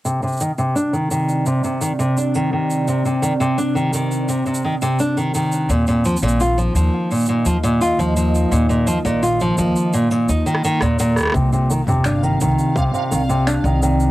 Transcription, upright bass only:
X:1
M:4/4
L:1/16
Q:1/4=85
K:Cm
V:1 name="Upright bass" clef=bass
z16 | z16 | E,,3 B,,,3 E,, z3 E,,3 E,,3 | E,,3 B,,,3 E,, z3 E,, z2 E,,3 |
C,,3 G,,,3 C,, z3 C,,3 C,,3 |]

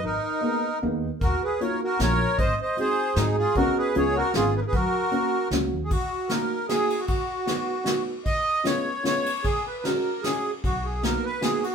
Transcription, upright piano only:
X:1
M:3/4
L:1/8
Q:"Swing" 1/4=153
K:F#
V:1 name="Upright piano"
z2 [G,A,B,D] z [G,A,B,D] z | z2 [F,A,DE] z [F,A,DE] z | z2 [G,^B,DF] z [G,B,DF] z | [G,B,CF]2 [G,B,CE] z [G,B,CE] z |
z2 [F,A,CF] z [F,A,CF] z | [K:Ebm] z2 [G,B,EG] z [G,B,EG] z | z2 [^F,=B,^D^F] z [F,B,DF] z | z2 [A,CDF] z [A,CDF] z |
z2 [G,A,DG] z [G,A,DG] z | z2 [^A,=B,^D^F] z [A,B,DF] z |]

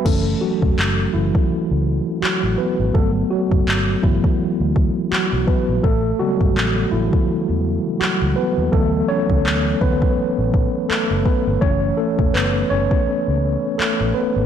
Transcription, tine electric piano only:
X:1
M:4/4
L:1/8
Q:"Swing 16ths" 1/4=83
K:F#phr
V:1 name="Tine electric piano"
A [F,F]2 [E,E]3 [F,F] [B,B] | A [F,F]2 [E,E]3 [F,F] [B,B] | [A,A] [F,F]2 [E,E]3 [F,F] [B,B] | [A,A] [Cc]2 [B,B]3 [A,A] [B,B] |
c [A,A] [B,B] [Cc]2 z [A,A] [B,B] |]
V:2 name="Tine electric piano"
[E,A,C] z6 z | [F,A,B,]3 [F,A,B,] z4 | z [C,G,B,]3 z4 | [E,F,B,] z6 z |
[E,A,C] z6 z |]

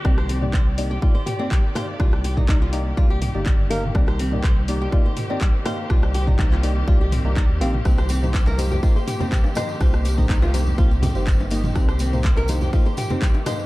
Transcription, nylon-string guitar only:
X:1
M:4/4
L:1/16
Q:"Swing 16ths" 1/4=123
K:Eb
V:1 name="Nylon-string guitar"
C c C z c z2 G F c G C G z c z | F z G E E F z2 F G G z3 B z | C c C z c z2 G F c G C G z c z | F z G E E F z2 F G C z E z C z |
C c C z c B z G F c G C G z c z | F z G E E F z2 F G G z4 z | C c C z c B z G F c G C G z c z |]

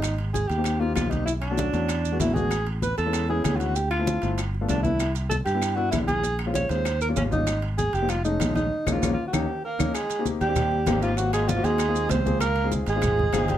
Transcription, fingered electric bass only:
X:1
M:4/4
L:1/8
Q:1/4=194
K:Ab
V:1 name="Fingered electric bass" clef=bass
A,,,3 E,,3 _C,,2- | _C,,3 _F,,3 =A,,,2- | =A,,,3 =E,,3 =D,,2- | =D,,3 G,,,3 C,,2- |
C,,3 G,,3 B,,,2- | B,,,3 E,,3 A,,,2- | A,,,3 F,,,3 B,,,2 | z B,,, B,,, z E,, z2 E,, |
z3 E,,3 A,,,2- | A,,,3 E,,3 D,,2- | D,,3 A,,,3 G,,,2 |]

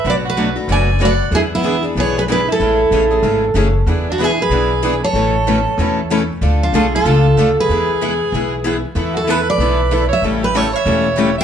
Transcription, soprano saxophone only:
X:1
M:4/4
L:1/8
Q:"Swing" 1/4=189
K:Emix
V:1 name="Soprano saxophone"
B F2 z d2 d2 | E B,2 z G G G E- | E6 z2 | z D E G4 A- |
A6- A z | z D =F F4 G- | G6- G z | z F E B4 c |
z =G A c4 e |]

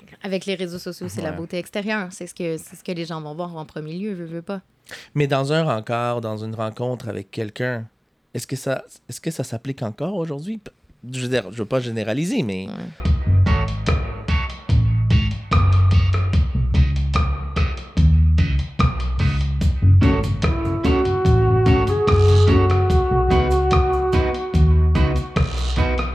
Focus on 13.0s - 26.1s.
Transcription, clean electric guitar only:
X:1
M:4/4
L:1/8
Q:1/4=73
K:F#dor
V:1 name="Clean electric guitar"
z [CFAc] z [CFAc] z [CFAc] z [CFAc] | z [DFBd] z [DFBd] z [DFBd] z [DFBd] | z [CFAc] z [CFAc] z [CFAc] z [CFAc] | z [B,DFB] z [B,DFB] z [B,DFB] z [B,DFB] |]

